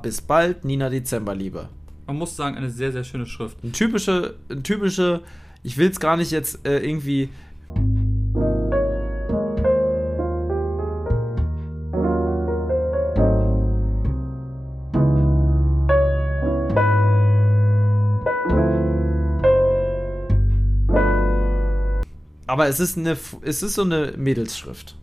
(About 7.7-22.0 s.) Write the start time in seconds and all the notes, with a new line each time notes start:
7.76 G#1
8.35 C3 F3 A#3
8.41 D#4
8.72 C#5
9.29 D#2 G#3 A#3
9.57 D#2
9.64 C5
10.19 F4
10.49 G4
10.78 G#4
11.06 A#4
11.10 A#2
11.37 D#2
11.93 F#3 A#3
12.00 C#4 F4
12.26 F#4
12.48 A#4
12.69 C5
12.93 C#5
13.15 G#1 F#3 A3 C4 D#4
14.04 C2
14.94 C#2 E3 G#3 B3 D#4
15.89 C#5
16.42 B3 C#4 E4
16.70 G#2
16.77 B4
18.21 muted upright bass stroke
18.26 B4
18.45 F3
18.49 D2 A3 C4
18.57 E4
19.39 F#1
19.44 C5
20.30 G1
20.89 F3 A3
20.93 B3 D4 B4